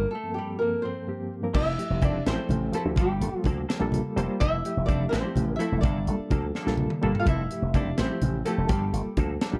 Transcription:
Already playing: G3 A#3 F4 A4 A#4
0.11 A4
0.15 A3
0.23 G2 F3 A#3 C4 A4
0.34 G4
0.38 G3
0.59 G2 F3 A#3 C4 A4 A#4
0.82 C4 C5
1.07 G2 F3 A#3 C4 G4
1.42 G2 F3 A#3 C4 A#4
1.54 F1 G3 C4 E4 A4 E5, kick, crash, high conga, low conga
1.78 F3 A3 E4 G4, closed hi-hat
1.90 F1, low conga
2.02 G3 C4 D4 E4 A4 D5, kick, closed hi-hat, high conga, low conga
2.26 A1 G3 C4 E4 A4 C5, snare, closed hi-hat
2.37 F3 A3 E4 A4
2.49 A1, closed hi-hat, high conga, low conga
2.73 F3 A3 C4 E4 G4 A4, closed hi-hat, low conga
2.85 D2
2.96 G1 F3 A#3 D4 G4 A4, kick, closed hi-hat, high conga, low conga
3.02 G3
3.20 G1 G3 A#3 F4 A4, closed hi-hat
3.33 muted slap bass stroke, low conga
3.44 D2 F3 A#3 D4 A4, kick, closed hi-hat, high conga, low conga
3.69 F3 A#3 D4 A4, snare, closed hi-hat
3.79 A#1 G3 A#3 F4 A4
3.92 closed hi-hat, high conga, low conga
4.16 F1 G3 A#3 D4 F4 A4 C5, closed hi-hat
4.40 F1 G3 C4 E4 A4 E5, kick, closed hi-hat, high conga, low conga
4.64 F3 A3 E4 G4, closed hi-hat
4.77 F1, low conga
4.86 G3 C4 D4 E4 A4 D5, kick, closed hi-hat, high conga, low conga
5.09 A1 C4 E4 A4 C5, snare, closed hi-hat
5.13 G3
5.24 F3 A3 E4 G4
5.36 A1, closed hi-hat, high conga, low conga
5.56 F3 E4 E5, low conga
5.60 A3 C4 E4 A4, closed hi-hat
5.72 F1
5.81 G1 F3 A#3 D4 A4 D5, kick, closed hi-hat, high conga, low conga
6.07 G1 G3 A#3 F4 A4, closed hi-hat
6.30 D2 F3 A#3 D4 A4, kick, closed hi-hat, high conga, low conga
6.42 low conga
6.54 F3 A#3 D4 A4, snare, low conga
6.65 A#1 G3 A#3 F4 A4, snare, low conga
6.77 high conga, low conga
6.90 mid tom
7.02 G1 G3 A#3 D4 F4 A4, mid tom
7.15 floor tom
7.20 F4 F5
7.26 F1 G3 C4 E4 A4 E5, kick, closed hi-hat, high conga, low conga
7.30 E4
7.49 F3 A3 E4 G4, closed hi-hat
7.62 F1, low conga
7.74 G3 C4 D4 E4 A4 D5, kick, closed hi-hat, high conga, low conga
7.97 A1 G3 C4 E4 A4 C5, snare, closed hi-hat
8.09 F3 A3 E4 G4
8.21 A1, closed hi-hat, high conga, low conga
8.45 F3 A3 C4 E4 G4 A4, closed hi-hat, low conga
8.58 F1
8.68 G1 F3 G3 A#3 D4 G4 A4, kick, closed hi-hat, high conga, low conga
8.92 G1 G3 A#3 F4 A4, closed hi-hat
9.05 muted slap bass stroke, low conga
9.17 D2 F3 A#3 D4 A4, kick, closed hi-hat, high conga, low conga
9.41 F3 A#3 D4 A4, snare, closed hi-hat
9.51 A#1 G3 A#3 F4 G4

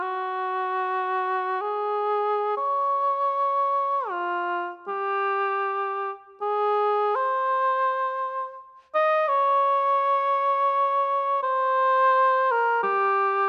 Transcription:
0.02 F#4
1.61 G#4
2.57 C#5
4.10 F4
4.88 G4
6.42 G#4
7.16 C5
8.95 D#5
9.28 C#5
11.43 C5
12.52 A#4
12.83 G4

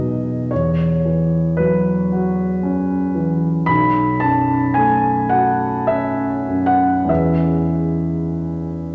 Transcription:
Already playing: E2 B2 F#3 D#4 G#4 D#5 E5
0.51 E2 C#5
1.05 E3
1.57 F#3 B4
2.12 F#4
2.63 C#4
3.15 E3
3.66 B1 B5
4.20 F#2 A5
4.74 A3 G#5
5.29 F#4 F#5
5.87 C#4 E5
6.47 F#2
6.66 F#5
7.04 E2 G#3 C#4 E4
7.09 B4 E5

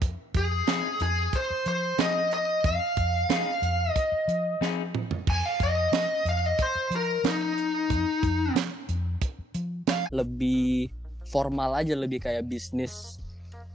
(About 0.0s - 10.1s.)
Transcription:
0.01 F2, kick, closed hi-hat
0.34 F2 G#4, kick, closed hi-hat
0.67 F3 C4 D#4 G#4, snare, closed hi-hat
1.00 F2 G#4, closed hi-hat
1.33 C5, kick, closed hi-hat
1.50 muted fingered electric bass stroke
1.66 F3 C5, closed hi-hat
1.98 F3 C4 D#4 G#4 D#5, snare, closed hi-hat
2.31 D#5, closed hi-hat
2.64 F2 F5, kick, closed hi-hat
2.97 F2, kick, closed hi-hat
3.29 F3 C4 D#4 G#4, snare, closed hi-hat
3.62 F2, closed hi-hat
3.91 D#5
3.96 kick, closed hi-hat
4.12 muted fingered electric bass stroke
4.28 F3, closed hi-hat
4.61 F3 C4 D#4 G#4, snare
4.95 mid tom
5.11 floor tom
5.27 F2 G#5, kick, crash
5.46 F5
5.60 F2 D#5, kick, closed hi-hat
5.92 F3, snare, closed hi-hat
6.25 F2 F5, closed hi-hat
6.46 D#5
6.59 C5, kick, closed hi-hat
6.75 muted fingered electric bass stroke
6.90 F3, closed hi-hat
6.96 A#4
7.24 F3 D#4, snare, closed hi-hat
7.58 closed hi-hat
7.90 F2, kick, closed hi-hat
8.23 F2, kick, closed hi-hat
8.55 F3, snare, closed hi-hat
8.89 F2, closed hi-hat
9.21 kick, closed hi-hat
9.38 muted fingered electric bass stroke
9.54 F3, closed hi-hat
9.87 F3 F5, snare, closed hi-hat

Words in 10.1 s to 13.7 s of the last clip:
lebih formal aja lebih kayak bisnis